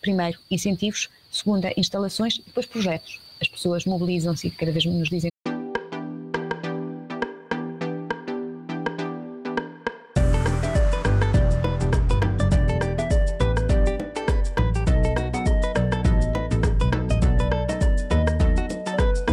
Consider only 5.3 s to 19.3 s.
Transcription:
5.46 synth pluck E3 B3 D4 G4
5.75 cross-stick
5.92 synth pluck E3 B3 D4 G4
6.34 synth pluck E3 B3 D4 G4, cross-stick
6.51 cross-stick
6.63 synth pluck E3 B3 D4 G4
7.10 synth pluck E3 B3 D4 G4
7.22 cross-stick
7.51 synth pluck E3 B3 D4 G4, cross-stick
7.81 synth pluck E3 B3 D4 G4
8.10 cross-stick
8.27 synth pluck E3 B3 D4 G4
8.69 synth pluck E3 B3 D4 G4
8.86 cross-stick
8.98 synth pluck E3 B3 D4 G4
9.45 synth pluck E3 B3 D4 G4
9.57 cross-stick
9.87 cross-stick
10.16 double bass E1, synth pluck E3 B3 D4 G4, soft synth lead D5, kick, downlifter, low conga, shaker
10.33 clean electric guitar A4, shaker
10.46 clean electric guitar G4, cross-stick, low bongo, shaker
10.63 synth pluck E3 B3 D4 G4, soft synth lead E5, high bongo, shaker
10.75 soft synth lead D5, kick, high bongo, shaker
10.92 clean electric guitar B4, shaker
11.04 double bass G1, synth pluck E3 B3 D4 G4, soft synth lead B4, cross-stick, shaker
11.22 clean electric guitar A4, cross-stick, shaker
11.34 double bass E1, synth pluck E3 B3 D4 G4, soft synth lead D5, kick, low conga, shaker
11.51 shaker
11.64 clean electric guitar B4, low bongo
11.80 double bass E1, synth pluck E3 B3 D4 G4, shaker
11.93 kick, cross-stick, high bongo, shaker
12.09 double bass G1, clean electric guitar B4, shaker
12.22 synth pluck E3 B3 D4 G4, cross-stick, low bongo, low conga
12.39 double bass F#1, clean electric guitar D5, shaker
12.51 double bass E1, synth pluck E3 B3 D4 G4, soft synth lead D5, kick, low conga, shaker
12.68 clean electric guitar A4, shaker
12.81 clean electric guitar G4, cross-stick, low bongo, shaker
12.98 synth pluck E3 B3 D4 G4, soft synth lead E5, high bongo, shaker
13.11 soft synth lead D5, kick, high bongo, shaker
13.27 shaker
13.40 double bass A1, synth pluck E3 B3 D4 G4, soft synth lead B4, clean electric guitar B4, shaker
13.57 cross-stick, shaker
13.69 synth pluck E3 B3 D4 G4, soft synth lead D5, kick, low conga, shaker
13.86 clean electric guitar G4, shaker
14.00 low bongo
14.16 synth pluck E3 B3 D4 G4, clean electric guitar A4, shaker
14.28 clean electric guitar B4, kick, cross-stick, high bongo, shaker
14.45 shaker
14.57 double bass A1, clean electric guitar B4, cross-stick, low bongo, low conga
14.75 clean electric guitar G4, shaker
14.87 double bass B1, synth pluck F#3 B3 D#4 A4, soft synth lead D#5, kick, low conga, shaker
15.04 clean electric guitar A4, shaker
15.16 clean electric guitar F#4, cross-stick, low bongo, shaker
15.33 synth pluck F#3 B3 D#4 A4, soft synth lead F#5, high bongo, shaker
15.46 soft synth lead D#5, kick, high bongo, shaker
15.62 clean electric guitar B4, shaker
15.75 double bass B1, synth pluck F#3 B3 D#4 A4, soft synth lead D5, cross-stick, shaker
15.92 clean electric guitar A4, cross-stick, shaker
16.04 double bass A1, synth pluck F#3 B3 D#4 A4, soft synth lead D#5, kick, low conga, shaker
16.21 shaker
16.35 clean electric guitar B4, low bongo
16.51 double bass A1, synth pluck F#3 B3 D#4 A4, shaker
16.63 kick, cross-stick, high bongo, shaker
16.80 double bass B1, clean electric guitar B4, shaker
16.92 synth pluck F#3 B3 D#4 A4, cross-stick, low bongo, low conga
17.10 double bass A1, clean electric guitar D#5, shaker
17.22 double bass B1, synth pluck F#3 B3 D#4 A4, soft synth lead D5, kick, low conga, shaker
17.39 clean electric guitar B4, shaker
17.52 clean electric guitar A4, cross-stick
17.68 synth pluck F#3 B3 D#4 A4, soft synth lead D#5, high bongo, low bongo, shaker
17.81 soft synth lead D5, kick, high bongo, shaker
17.98 shaker
18.10 double bass D#2, synth pluck F#3 B3 D#4 A4, clean electric guitar B4, soft synth lead D#5, high bongo, shaker
18.27 cross-stick, shaker
18.40 synth pluck F#3 B3 D#4 A4, soft synth lead D#5, kick, low conga, shaker
18.57 clean electric guitar F#4, shaker
18.70 low bongo, shaker
18.86 synth pluck F#3 B3 D#4 A4, clean electric guitar A4, shaker
18.94 soft synth lead D5
18.98 soft synth lead B4, clean electric guitar B4, kick, cross-stick, high bongo, shaker
19.15 shaker
19.28 double bass D#2, clean electric guitar B4, cross-stick, low bongo, low conga, shaker

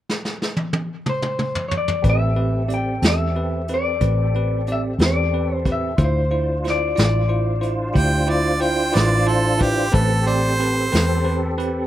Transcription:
0.09 snare
0.25 snare
0.42 snare
0.57 high tom
0.73 high tom
1.06 clean electric guitar C5, mid tom
1.22 mid tom
1.39 mid tom
1.55 floor tom
1.69 clean electric guitar C#5, floor tom
1.77 clean electric guitar D5
1.88 floor tom
2.02 fingered electric bass A1, tonewheel organ C4 G4 A4, tine electric piano C4 G4 B4, kick, closed hi-hat
2.10 clean electric guitar E5
2.36 tine electric piano C4 G4 B4
2.68 tine electric piano C4 G4 D5, closed hi-hat
2.74 clean electric guitar G5
3.02 fingered electric bass E2, tine electric piano C4 G4 A4, snare, closed hi-hat
3.08 clean electric guitar E5
3.36 tine electric piano C4 G4 B4
3.68 tine electric piano C4 G4 B4, closed hi-hat
3.74 clean electric guitar D5
4.01 fingered electric bass A1, tine electric piano C4 G4 B4, kick, closed hi-hat
4.35 tine electric piano C4 G4 B4
4.67 tine electric piano C4 G4 D5, closed hi-hat
4.72 clean electric guitar E5
4.99 fingered electric bass E2, tine electric piano C4 G4 B4, snare, closed hi-hat
5.06 clean electric guitar D5
5.33 tine electric piano C4 G4 B4
5.55 clean electric guitar C5
5.65 tine electric piano C4 G4 B4, kick, closed hi-hat
5.72 clean electric guitar E5
5.96 fingered electric bass D2, tonewheel organ D4 F4 C5, tine electric piano E4 F4 C5, kick, closed hi-hat
6.04 clean electric guitar C5
6.31 tine electric piano E4 F4 C5
6.64 tine electric piano E4 F4 C5, snare, closed hi-hat
6.70 clean electric guitar D5
6.95 fingered electric bass A1, tine electric piano E4 F4 D5, snare, closed hi-hat
7.03 clean electric guitar D5
7.29 tine electric piano E4 F4 C5
7.61 tine electric piano E4 F4 C5, closed hi-hat
7.94 fingered electric bass D2, tine electric piano E4 F4 G4, harmonica G5, kick, closed hi-hat
8.27 tine electric piano E4 F4 C5, harmonica D5
8.60 tine electric piano E4 F4 C5, harmonica G5, closed hi-hat
8.92 fingered electric bass A1, tine electric piano E4 F4 B4, harmonica D5, closed hi-hat
8.96 snare
9.25 tine electric piano E4 F4 C5, harmonica A4
9.58 tine electric piano E4 F4 B4, harmonica G4, kick, closed hi-hat
9.92 fingered electric bass A1, tine electric piano C4 G4 B4, tonewheel organ C4 G4 A4, harmonica A4, kick, closed hi-hat
10.26 tine electric piano C4 G4 D5, harmonica C5
10.60 tine electric piano C4 G4 B4, closed hi-hat
10.92 fingered electric bass E2, tine electric piano C4 G4 B4, snare, closed hi-hat
11.25 tine electric piano C4 G4 B4
11.58 tine electric piano C4 G4 B4, closed hi-hat

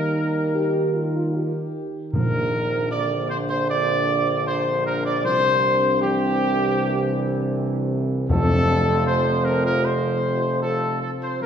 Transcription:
Already playing: tuba D#2, trombone section D#3 G3, french horn section D#4, trumpet section A#4
0.55 french horn section G4
0.94 french horn section F4
1.14 french horn section F4
1.35 french horn section G4
2.13 tuba A#1, timpani A#2, trombone section F3, french horn section C4 D4, trumpet section A#4
2.91 trombone section D3, trumpet section D5
3.29 trumpet section C5
3.50 trumpet section C5
3.69 trumpet section D5
4.47 trumpet section C5
4.86 trumpet section A#4
5.05 trumpet section D5
5.24 tuba C2, trombone section C3, trumpet section C5
6.01 trombone section E3, trumpet section G4
8.29 tuba F1, timpani F2, trombone section F3, french horn section C4 F4, trumpet section A4
9.06 trumpet section C5
9.45 trumpet section A#4
9.65 trumpet section A#4
9.85 trumpet section C5
10.62 trumpet section A4
11.02 trumpet section A4
11.23 trumpet section C5
11.41 tuba A#1, trombone section D3 G3, french horn section A#3, trumpet section A#4

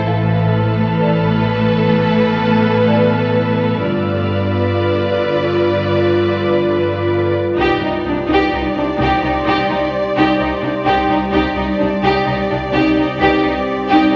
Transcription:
Already playing: celesta G#6
0.07 double bass section A1, cello section A2, viola section E3 A3, ambient pad B3 B4, violin section A4 B4 F6, celesta F5
0.11 violin section E6
1.02 celesta D5
2.88 celesta D5
3.82 double bass section G1, cello section G2, viola section D3 F4, ambient pad F4 B4 D5, violin section B4 D5
4.74 celesta F5
5.70 celesta B4
7.57 double bass section C2, cello section C2, viola section D#4, ambient pad G4 C5 D5, violin section G4 D5
7.81 cello section C2, viola section D#4, violin section D#4
8.04 double bass section C2, cello section C2, violin section D4, viola section D#4
8.28 cello section C2, viola section D#4
8.33 violin section G4
8.51 cello section C2, double bass section C2, viola section D#4, violin section D#4
8.74 cello section C2, violin section D4, viola section D#4
8.98 double bass section C2, cello section C2, viola section D#4, celesta G5
9.02 violin section G4
9.21 cello section C2, viola section D#4, violin section D#4
9.45 double bass section C2, cello section C2, viola section D#4, violin section G4
9.69 cello section C2, viola section D#4, violin section D#4
10.16 cello section C2, viola section D#4, violin section G4
10.39 double bass section C2, cello section C2, viola section D#4, violin section D#4
10.61 cello section C2, violin section D4, viola section D#4
10.85 cello section C2, double bass section C2, viola section D#4, violin section G4
11.08 cello section C2, viola section D#4, violin section D#4
11.32 double bass section C2, cello section C2, ambient pad C4 G4 D5, viola section D#4, violin section G4 D5
11.56 cello section C2, viola section D#4, violin section D#4
11.78 cello section C2, double bass section C2, violin section D4, viola section D#4
12.03 cello section C2, viola section D#4, violin section G4
12.26 double bass section C2, cello section C2, violin section D#4, viola section D#4
12.50 cello section C2, violin section D4, viola section D#4
12.73 double bass section C2, cello section C2, viola section D#4, violin section G4
12.96 cello section C2, violin section D#4, viola section D#4
13.19 double bass section C2, cello section C2, viola section D#4, violin section G4, celesta B4 B6
13.43 cello section C2, violin section D#4, viola section D#4
13.89 cello section C2, viola section D#4, violin section G4
14.11 double bass section C2, violin section D#4

